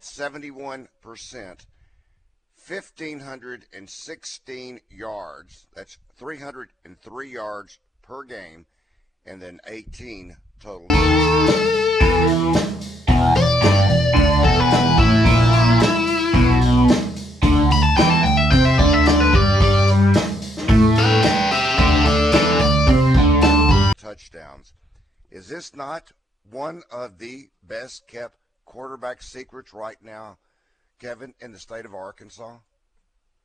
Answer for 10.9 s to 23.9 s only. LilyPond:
<<
  \new Staff \with { instrumentName = "Lead electric guitar" } { \time 4/4 \key d \mixolydian \tempo 4 = 110 a'2~ a'8 r4. | r8 d''2 a'16 b'8. e'8~ | e'2~ e'8 r4. | r8 b''16 a''16 g''16 a''16 g''16 e''16 g''16 e''16 d''16 e''16 d''16 b'16 d''8 |
d''8 r2 <b' g''>8 <b' g''>8 <g' e''>8 | <g' e''>8 <a' d''>8 <a' d''>8 d''8 r4 a''8 b''8 | }
  \new Staff \with { instrumentName = "Overdriven electric guitar" } { \clef bass \time 4/4 \key d \mixolydian dis4 r4 e4 r4 | e,8 e,8 g,8 e,8 d8 e,4 a,8 | ais,4 r4 b,4 r4 | d8 d8 e8 d8 c'8 d4 g8 |
g4 r4 a4 r4 | d8 d8 e8 d8 c'8 d4 g8 | }
  \new Staff \with { instrumentName = "Picked electric bass" } { \clef bass \time 4/4 \key d \mixolydian dis,4 r4 e,4 r4 | e,,8 e,,8 g,,8 e,,8 d,8 e,,4 a,,8 | ais,,4 r4 b,,4 r4 | d,8 d,8 e,8 d,8 c8 d,4 g,8 |
g,4 r4 a,4 r4 | d,8 d,8 e,8 d,8 c8 d,4 g,8 | }
  \new DrumStaff \with { instrumentName = "Drums" } \drummode { \time 4/4 <hho bd>8 hho8 <hho sn>8 hho8 <hho bd>8 hho8 <hho sn>8 hho8 | <hho bd>8 hho8 <hho sn>8 hho8 <hho bd>8 <hho bd>8 <hho sn>8 <hho bd>8 | <hho bd>8 hho8 <hho sn>8 hho8 <hho bd>8 hho8 <hho sn>8 hho8 | <hho bd>8 hho8 <hho sn>8 hho8 <hho bd>8 <hho bd>8 <hho sn>8 <hho bd>8 |
<hho bd>8 hho8 <hho sn>8 hho16 sn16 <hho bd>8 hho8 <hho sn>8 hho8 | <hho bd>8 hho8 <hho sn>8 hho8 <hho bd>8 <hho bd>8 <hho sn>8 <hho bd>8 | }
>>